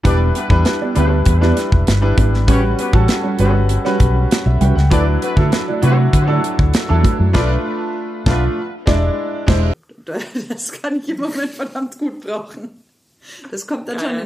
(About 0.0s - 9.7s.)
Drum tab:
CC |----------------|----------------|----------------|x-------------x-|
HH |x-x-x-x-x-x-x-x-|x-x-x-x-x-x-x-x-|x-x-x-x-x-x-x-x-|----------------|
SD |----o----oo-o--o|----o----o--o--o|----o-------o---|o-----o---o---o-|
BD |o--o----o--o--o-|o--o------o-----|o--o----o--o--o-|o-----o---o---o-|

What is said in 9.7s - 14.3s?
das kann ich im Moment verdammt gut brauchen. Das kommt dann Geil.